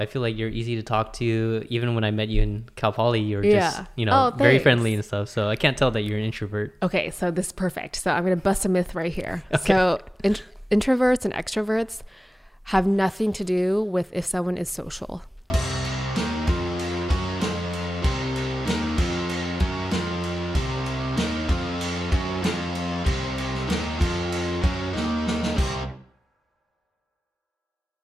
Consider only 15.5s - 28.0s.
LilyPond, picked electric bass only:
\new Staff \with { instrumentName = "Picked electric bass" } { \clef bass \time 4/4 \key f \major \tempo 4 = 96 c,4 ees,8 f,4 fis,8 f,4 | c,4 ees,8 f,4 fis,8 f,4 | c,4 ees,8 f,4 fis,8 f,4 | c,4 ees,8 f,4 fis,8 ees,4 |
c,8 r2. r8 | }